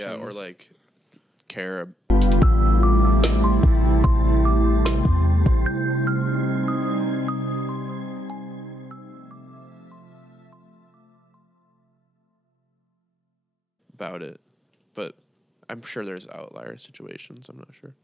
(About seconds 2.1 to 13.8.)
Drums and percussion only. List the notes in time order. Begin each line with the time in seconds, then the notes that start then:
2.22 closed hi-hat
2.32 closed hi-hat
2.42 kick
3.24 snare
3.63 kick
4.04 kick
4.86 snare
5.05 kick
5.46 kick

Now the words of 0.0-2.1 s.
Yeah, or like care